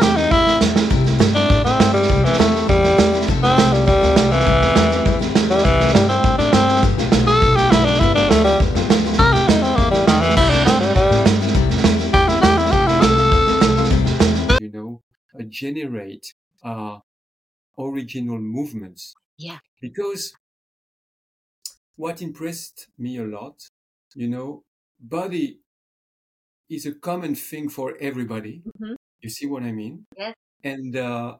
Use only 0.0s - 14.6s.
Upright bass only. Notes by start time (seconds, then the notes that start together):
0.01 E2
0.31 E2
0.61 E2
0.91 C2
1.20 G2
1.50 A2
1.65 A2
1.80 G2
2.09 C2
2.24 E2
2.39 E2
2.69 E2
2.98 E2
3.28 F1
3.59 C2
3.88 D2
4.03 D2
4.17 C2
4.47 C2
4.62 E2
4.76 E2
5.06 E2
5.35 E2
5.65 C2
5.95 G2
6.24 A2
6.39 A2
6.53 G2
6.83 G1
6.98 B1
7.13 B1
7.42 B1
7.72 B1
8.01 G1
8.31 D2
8.60 E2
8.75 F2
8.89 D2
9.19 C2
9.33 E2
9.48 E2
9.78 E2
10.07 E2
10.37 C2
10.66 G2
10.96 A2
11.10 A2
11.25 G2
11.55 C2
11.69 E2
11.84 E2
12.14 E2
12.43 E2
12.73 F1
13.02 C2
13.32 D2
13.46 D2
13.62 C2
13.91 C2
14.06 E2
14.20 E2
14.50 E2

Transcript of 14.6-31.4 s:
you know, uh, generate uh, original movements. Yeah. Because what impressed me a lot, you know, body is a common thing for everybody. Mhm. You see what I mean? Yes. And uh,